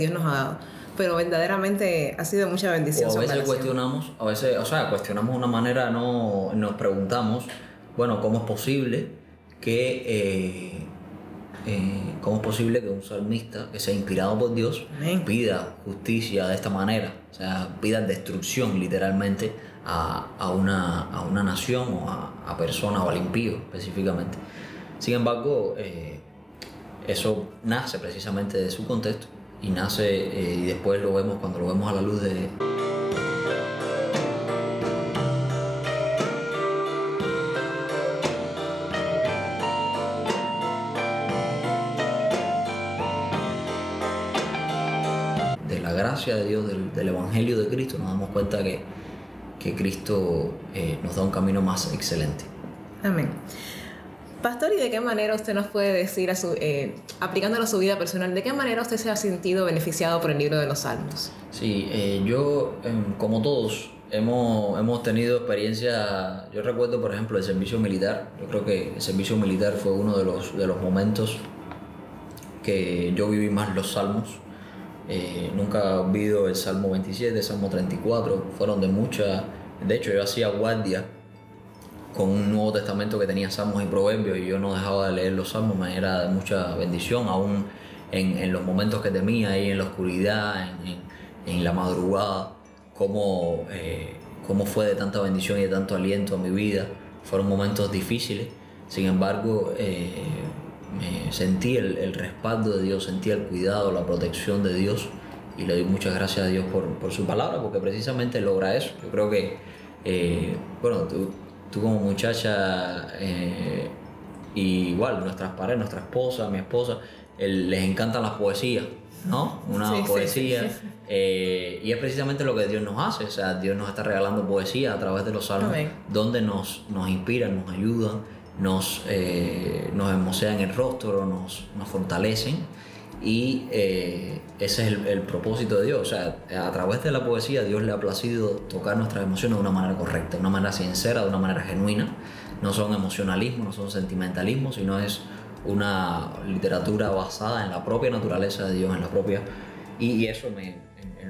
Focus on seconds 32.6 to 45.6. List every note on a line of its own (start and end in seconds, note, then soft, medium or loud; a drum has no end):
32.60 33.09 A#1 medium
32.60 35.12 D3 medium
32.60 35.12 A#3 medium
32.60 35.12 E4 medium
32.60 33.11 G4 loud
32.60 35.12 G4 medium
32.77 33.03 E4 medium
32.77 33.03 G4 medium
32.77 33.03 A#4 medium
32.77 33.03 D5 medium
32.77 ride medium
33.11 34.11 A1 medium
33.11 33.37 E4 medium
33.11 33.37 G4 soft
33.11 33.37 A#4 soft
33.11 33.37 C5 medium
33.11 kick loud
33.11 ride medium
33.17 33.47 A#4 medium
33.45 33.71 E4 medium
33.45 33.71 G4 medium
33.45 33.71 A#4 medium
33.45 33.71 D5 medium
33.45 ride medium
33.50 34.14 C5 loud
33.79 34.05 E4 medium
33.79 34.05 G4 medium
33.79 34.05 A#4 medium
33.79 34.05 D5 medium
33.79 ride medium
34.13 35.13 A#1 medium
34.13 34.35 C3 medium
34.13 34.35 E3 medium
34.13 34.34 A#3 medium
34.13 34.34 D4 medium
34.13 34.39 E4 medium
34.13 34.39 G4 medium
34.13 34.40 A#4 medium
34.13 34.40 D5 medium
34.13 snare loud
34.13 ride medium
34.47 34.73 E4 medium
34.47 34.73 G4 medium
34.47 34.73 A#4 medium
34.47 34.73 D5 medium
34.47 ride medium
34.81 35.07 E4 medium
34.81 35.07 G4 medium
34.81 35.07 A#4 medium
34.81 35.07 D5 medium
34.81 kick medium
34.81 snare soft
34.81 ride medium
35.14 36.15 C2 loud
35.14 39.21 D3 medium
35.14 39.20 E4 medium
35.14 35.41 E4 medium
35.14 35.41 G4 medium
35.14 39.21 G4 medium
35.14 35.41 A#4 medium
35.14 39.20 A#4 medium
35.14 35.41 D5 medium
35.14 kick loud
35.14 ride medium
35.49 35.75 E4 medium
35.49 35.75 G4 medium
35.49 35.75 A#4 medium
35.49 35.75 D5 medium
35.49 ride medium
35.83 36.10 E4 medium
35.83 36.10 G4 medium
35.83 36.10 A#4 medium
35.83 36.10 D5 medium
35.83 36.18 D#5 loud
35.83 ride medium
36.17 37.17 D2 medium
36.17 36.40 E3 medium
36.17 36.39 A#3 medium
36.17 36.39 D4 medium
36.17 36.43 E4 medium
36.17 36.44 G4 medium
36.17 36.43 A#4 soft
36.17 36.43 D5 medium
36.17 snare loud
36.17 ride medium
36.21 36.40 C3 medium
36.21 36.53 A#4 loud
36.51 36.78 E4 medium
36.51 36.78 G4 medium
36.51 37.19 G4 medium
36.51 36.78 A#4 medium
36.51 36.78 D5 medium
36.51 ride medium
36.86 37.12 E4 medium
36.86 37.12 G4 soft
36.86 37.11 A#4 soft
36.86 37.12 E5 medium
36.86 ride medium
37.20 38.19 E2 medium
37.20 37.46 E4 medium
37.20 37.46 G4 soft
37.20 37.46 A#4 soft
37.20 37.55 A#4 medium
37.20 37.46 C5 medium
37.20 kick loud
37.20 ride loud
37.54 37.80 E4 medium
37.54 37.80 G4 medium
37.54 37.80 A#4 medium
37.54 38.21 C5 loud
37.54 37.80 E5 medium
37.54 ride medium
37.89 38.14 E4 medium
37.89 38.14 G4 soft
37.89 38.14 A#4 medium
37.89 38.14 D5 medium
37.89 ride medium
38.22 39.22 F2 medium
38.22 38.44 E3 medium
38.22 38.44 A#3 medium
38.22 38.43 D4 medium
38.22 38.48 E4 medium
38.22 38.48 G4 medium
38.22 38.48 A#4 soft
38.22 38.48 D5 medium
38.22 snare loud
38.22 ride medium
38.26 38.44 C3 medium
38.56 38.82 E4 medium
38.56 38.82 G4 medium
38.56 38.82 A#4 medium
38.56 38.82 D5 medium
38.56 ride medium
38.91 39.16 E4 medium
38.91 39.16 G4 soft
38.91 39.16 A#4 soft
38.91 39.16 D5 medium
38.91 39.25 D#5 medium
38.91 kick medium
38.91 snare soft
38.91 ride medium
39.23 40.24 G2 medium
39.23 39.58 F#3 medium
39.23 39.44 G3 medium
39.23 39.58 A#3 medium
39.23 39.45 B3 medium
39.23 39.58 C4 medium
39.23 39.58 D#4 medium
39.23 39.45 F4 medium
39.23 39.51 F4 medium
39.23 39.46 A4 medium
39.23 39.51 A4 medium
39.23 39.51 B4 medium
39.23 39.51 D5 medium
39.23 kick loud
39.23 ride medium
39.29 39.60 G5 medium
39.57 43.29 D3 medium
39.57 43.29 A3 medium
39.57 43.29 B3 medium
39.57 43.29 F4 medium
39.57 39.84 F4 medium
39.57 39.85 A4 medium
39.57 39.85 B4 medium
39.57 39.85 D5 medium
39.57 ride medium
39.63 39.94 A#5 medium
39.93 40.19 F4 medium
39.93 40.19 A4 medium
39.93 40.19 B4 medium
39.93 40.19 D5 medium
39.93 ride medium
40.26 41.26 A2 medium
40.26 40.48 G3 medium
40.26 40.47 B3 medium
40.26 40.47 F4 medium
40.26 40.53 F4 medium
40.26 40.46 A4 medium
40.26 40.53 A4 soft
40.26 40.53 B4 medium
40.26 40.53 D5 medium
40.26 snare loud
40.26 ride medium
40.30 40.94 A#5 loud
40.61 40.87 F4 medium
40.61 40.87 A4 medium
40.61 40.87 B4 soft
40.61 40.87 E5 medium
40.61 ride medium
40.95 41.20 F4 medium
40.95 41.20 A4 medium
40.95 41.20 B4 medium
40.95 41.20 D5 medium
40.95 41.62 G5 loud
40.95 ride medium
41.29 42.28 B2 medium
41.29 41.55 F4 medium
41.29 41.55 A4 soft
41.29 41.55 B4 soft
41.29 41.55 D5 medium
41.29 kick loud
41.29 ride medium
41.63 41.89 F4 medium
41.63 41.89 A4 soft
41.63 41.89 B4 soft
41.63 41.89 F5 medium
41.63 ride medium
41.97 42.23 F4 medium
41.97 42.23 A4 medium
41.97 42.23 B4 medium
41.97 42.23 D5 medium
41.97 42.31 D#5 loud
41.97 ride medium
42.31 43.30 G2 loud
42.31 42.52 G3 medium
42.31 42.52 B3 medium
42.31 42.56 F4 medium
42.31 42.52 F4 medium
42.31 42.51 A4 medium
42.31 42.57 A4 soft
42.31 42.57 B4 medium
42.31 42.57 D5 medium
42.31 42.66 F5 loud
42.31 snare loud
42.31 ride medium
42.65 42.91 F4 medium
42.65 42.91 A4 medium
42.65 42.91 B4 medium
42.65 42.91 D5 medium
42.65 ride medium
42.69 43.02 G5 medium
42.99 43.24 F4 medium
42.99 43.25 A4 soft
42.99 43.25 B4 soft
42.99 43.25 D5 medium
42.99 44.49 A#5 medium
42.99 kick medium
42.99 ride medium
43.31 44.32 F2 loud
43.31 43.53 F3 medium
43.31 45.56 A3 medium
43.31 43.53 A3 medium
43.31 45.56 C4 medium
43.31 45.56 D#4 medium
43.31 43.54 D#4 medium
43.31 45.56 G4 medium
43.31 43.59 G4 medium
43.31 43.54 G4 medium
43.31 43.59 A4 medium
43.31 43.58 C5 medium
43.31 43.59 D#5 medium
43.31 kick loud
43.31 ride medium
43.67 43.92 G4 medium
43.67 43.92 A4 medium
43.67 43.92 C5 medium
43.67 43.93 D#5 medium
43.67 ride medium
44.01 44.26 G4 medium
44.01 44.27 A4 medium
44.01 44.27 C5 medium
44.01 44.26 D#5 medium
44.01 ride medium
44.35 45.34 D#2 medium
44.35 44.56 F3 medium
44.35 44.56 A3 medium
44.35 44.56 D#4 medium
44.35 44.55 G4 medium
44.35 44.60 G4 medium
44.35 44.60 A4 medium
44.35 44.60 C5 medium
44.35 44.60 D#5 medium
44.35 snare loud
44.35 ride medium
44.55 44.86 G5 loud
44.68 44.95 G4 medium
44.68 44.95 A4 medium
44.68 44.95 C5 medium
44.68 44.95 F5 medium
44.68 ride medium
44.88 45.36 G5 loud
45.03 45.29 G4 medium
45.03 45.29 A4 medium
45.03 45.29 C5 medium
45.03 45.29 D#5 medium
45.03 ride medium
45.37 45.56 C2 medium
45.37 45.56 G4 soft
45.37 45.56 A4 soft
45.37 45.56 C5 soft
45.37 45.56 D#5 medium
45.37 45.56 F5 loud
45.37 kick loud
45.37 ride medium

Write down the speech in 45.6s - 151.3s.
de la gracia de Dios, del, del, Evangelio de Cristo, nos damos cuenta que, que Cristo eh, nos da un camino más excelente. Amén. Pastor, ¿y de qué manera usted nos puede decir, a su, eh, aplicándolo a su vida personal, de qué manera usted se ha sentido beneficiado por el libro de los Salmos? Sí, eh, yo, eh, como todos, hemos, hemos tenido experiencia, yo recuerdo, por ejemplo, el servicio militar, yo creo que el servicio militar fue uno de los, de los momentos que yo viví más los Salmos. Eh, nunca olvido el Salmo 27, el Salmo 34, fueron de mucha, de hecho yo hacía guardia con un Nuevo Testamento que tenía salmos y proverbios y yo no dejaba de leer los salmos, me era de mucha bendición, aún en, en los momentos que temía, ahí en la oscuridad, en, la madrugada, cómo, eh, cómo fue de tanta bendición y de tanto aliento a mi vida. Fueron momentos difíciles, sin embargo, eh, me sentí el, el, respaldo de Dios, sentí el cuidado, la protección de Dios y le doy muchas gracias a Dios por, por su palabra, porque precisamente logra eso. Yo creo que, eh, bueno, tú, tú como muchacha, eh, igual nuestras parejas, nuestra esposa, mi esposa, el, les encantan las poesías, ¿no? Una sí, poesía. Sí, sí, eh, y es precisamente lo que Dios nos hace, o sea, Dios nos está regalando poesía a través de los salmos, Amén. donde nos, nos inspiran, nos ayudan, nos, eh, nos emocean el rostro, nos, nos fortalecen. Y eh, ese es el, propósito de Dios. O sea, a través de la poesía Dios le ha placido tocar nuestras emociones de una manera correcta, de una manera sincera, de una manera genuina. No son emocionalismo, no son sentimentalismo, sino es una literatura basada en la propia naturaleza de Dios, en la propia... Y, eso me, en